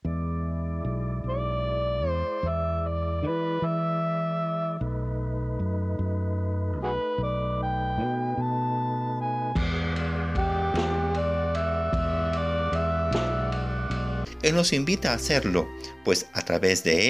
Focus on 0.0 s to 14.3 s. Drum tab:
CC |------------|------------|x-----------|
RD |------------|------------|-xxxxxxxxxxx|
SD |------------|------------|---o-----o--|
BD |------------|------------|o-o---o-----|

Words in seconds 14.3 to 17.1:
Él nos invita a hacerlo, pues a través de